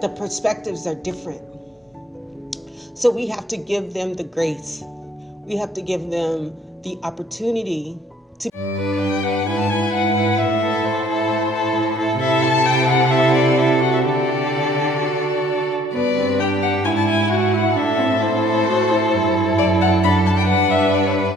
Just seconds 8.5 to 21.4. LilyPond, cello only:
\new Staff \with { instrumentName = "Cello" } { \clef bass \time 4/4 \key a \dorian \tempo 4 = 131 g,4 g,4 gis,4 gis,4 | a,4 a,4 a,4 a,4 | c1 | d2.~ d8 r8 |
g,2 gis,2 | a,2. g,4 | \key d \major fis,2 g,2 | }